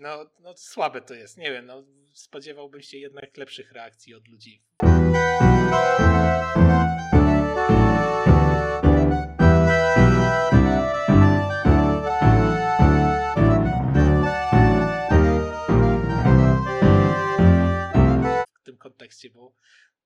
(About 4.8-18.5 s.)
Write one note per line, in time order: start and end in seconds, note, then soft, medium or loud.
4.82 5.07 E2 medium
4.82 5.08 E2 medium
4.82 5.07 E3 medium
4.82 5.07 G3 medium
4.82 5.07 B3 medium
4.82 5.08 F#4 medium
4.82 5.96 B4 medium
4.82 4.98 G5 medium
5.13 5.96 F#5 medium
5.13 5.70 G5 medium
5.13 5.67 B5 medium
5.40 5.65 B1 medium
5.40 5.66 B1 medium
5.40 5.65 B2 medium
5.40 5.65 E3 medium
5.40 5.65 G3 medium
5.40 5.65 B3 medium
5.40 5.65 F#4 medium
5.71 6.82 C5 medium
5.71 6.40 E5 medium
5.71 6.11 G5 medium
5.98 6.23 E2 medium
5.98 6.24 E2 medium
5.98 6.23 E3 medium
5.98 6.23 A3 medium
5.98 6.23 C4 medium
5.98 6.23 A4 medium
6.14 6.40 F#5 medium
6.41 6.54 E5 medium
6.55 6.80 E2 medium
6.55 6.80 E3 medium
6.55 6.80 A3 medium
6.55 6.80 C4 medium
6.55 6.80 A4 medium
6.69 6.99 F#5 medium
6.98 7.12 G5 medium
7.12 7.37 D2 medium
7.12 7.37 D3 medium
7.12 7.37 F#3 medium
7.12 7.37 A3 medium
7.12 7.37 D4 medium
7.12 7.37 A4 medium
7.12 7.55 A4 medium
7.12 7.53 D5 medium
7.12 7.18 F#5 medium
7.26 7.39 E5 medium
7.54 8.79 F#4 medium
7.54 8.80 A4 medium
7.54 8.79 D5 medium
7.69 7.93 A1 medium
7.69 7.94 A1 medium
7.69 7.93 A2 medium
7.69 7.93 F#3 medium
7.69 7.93 A3 medium
7.69 7.93 D4 medium
7.69 7.93 A4 medium
8.26 8.50 D2 medium
8.26 8.51 D2 medium
8.26 8.50 D3 medium
8.26 8.50 E3 medium
8.26 8.50 B3 medium
8.26 8.50 D4 medium
8.26 8.50 G4 medium
8.83 9.07 D2 medium
8.83 9.08 D2 medium
8.83 9.07 D3 medium
8.83 9.07 E3 medium
8.83 9.07 B3 medium
8.83 9.07 D4 medium
8.83 9.07 G4 medium
8.83 8.98 D5 medium
8.96 9.03 E5 medium
9.11 9.24 F#5 medium
9.39 9.63 E2 medium
9.39 9.64 E2 medium
9.39 9.64 E3 medium
9.39 9.63 G3 medium
9.39 9.64 B3 medium
9.39 9.64 G4 medium
9.39 10.49 B4 medium
9.39 9.68 E5 medium
9.39 9.52 G5 medium
9.67 10.49 E5 medium
9.67 10.49 G5 medium
9.67 10.54 B5 medium
9.96 10.20 B1 medium
9.96 10.20 B2 medium
9.96 10.20 E3 medium
9.96 10.20 G3 medium
9.96 10.20 B3 medium
9.96 10.20 G4 medium
10.51 10.76 C2 medium
10.51 10.76 C3 medium
10.51 10.76 D3 medium
10.51 10.76 G3 medium
10.51 10.76 C4 medium
10.51 10.76 E4 medium
10.51 11.62 D5 medium
10.51 10.92 E5 medium
10.51 10.57 G5 medium
10.65 10.78 F#5 medium
10.93 11.23 E5 medium
11.08 11.32 G1 medium
11.08 11.33 G1 medium
11.08 11.32 G2 medium
11.08 11.32 D3 medium
11.08 11.32 G3 medium
11.08 11.33 C4 medium
11.08 11.32 E4 medium
11.21 11.48 A5 medium
11.50 11.64 G5 medium
11.63 11.89 D2 medium
11.63 11.89 D3 medium
11.63 11.89 F#3 medium
11.63 11.89 A3 medium
11.63 11.89 E4 medium
11.63 12.08 A4 medium
11.63 11.78 F#5 medium
11.78 12.08 D5 medium
12.06 13.34 A4 medium
12.06 13.33 F#5 medium
12.22 12.46 A1 medium
12.22 12.46 A2 medium
12.22 12.46 D3 medium
12.22 12.46 F#3 medium
12.22 12.46 A3 medium
12.22 12.46 E4 medium
12.79 13.04 D2 medium
12.79 13.04 D3 medium
12.79 13.04 F#3 medium
12.79 13.04 A3 medium
12.79 13.04 E4 medium
13.36 13.62 A1 medium
13.36 13.62 A2 medium
13.36 13.62 D3 medium
13.36 13.62 F#3 medium
13.36 13.62 A3 medium
13.36 13.62 E4 medium
13.36 13.52 D5 medium
13.49 13.56 E5 medium
13.65 13.94 C2 medium
13.65 13.78 F#5 medium
13.73 13.80 B1 soft
13.80 13.88 C2 medium
13.88 13.95 C#2 medium
13.94 14.20 D2 medium
13.94 14.20 D3 medium
13.94 14.20 F#3 medium
13.94 14.20 A3 medium
13.94 14.20 F#4 medium
13.94 14.24 D5 medium
13.94 14.07 G5 medium
14.23 15.08 D5 medium
14.23 15.08 F#5 medium
14.23 14.77 A5 medium
14.52 14.77 A1 medium
14.52 14.77 A2 medium
14.52 14.77 D3 medium
14.52 14.77 F#3 medium
14.52 14.77 A3 medium
14.52 14.77 F#4 medium
14.81 15.11 A5 medium
15.09 15.35 D#2 medium
15.09 15.35 D#3 medium
15.09 15.35 G3 medium
15.09 15.35 A#3 medium
15.09 15.35 G4 medium
15.09 16.22 A#4 medium
15.09 15.50 D#5 medium
15.09 15.16 G5 medium
15.23 15.37 F5 medium
15.52 15.79 D#5 medium
15.68 15.93 A#1 medium
15.68 15.93 A#2 medium
15.68 15.92 D#3 medium
15.68 15.92 G3 medium
15.68 15.93 A#3 medium
15.68 15.93 G4 medium
15.82 15.95 F5 medium
15.98 16.25 A#1 medium
16.04 16.11 A1 soft
16.09 16.19 A#1 medium
16.09 16.23 G5 medium
16.18 16.25 B1 medium
16.23 16.49 C2 medium
16.23 16.50 C2 medium
16.23 16.49 C3 medium
16.23 16.49 E3 medium
16.23 16.49 G3 medium
16.23 16.49 C4 medium
16.23 16.49 G4 medium
16.23 17.35 C5 medium
16.23 16.30 F#5 medium
16.38 16.51 E5 medium
16.66 17.92 G4 medium
16.66 17.90 D5 medium
16.81 17.06 G1 medium
16.81 17.06 G2 medium
16.81 17.06 E3 medium
16.81 17.06 G3 medium
16.81 17.06 C4 medium
16.81 17.06 G4 medium
17.38 17.62 F2 medium
17.38 17.63 F2 medium
17.38 17.62 F3 medium
17.38 17.62 A3 medium
17.38 17.63 C4 medium
17.38 17.63 G4 medium
17.93 18.19 C2 medium
17.93 18.19 C3 medium
17.93 18.18 F3 medium
17.93 18.19 A3 medium
17.93 18.19 C4 medium
17.93 18.19 G4 medium
17.93 18.09 E5 medium
18.07 18.14 F5 medium
18.22 18.45 A4 medium
18.22 18.45 B4 medium
18.22 18.45 F#5 medium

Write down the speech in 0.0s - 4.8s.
No, no słabe to jest, nie wiem, no spodziewałbym się jednak lepszych reakcji od ludzi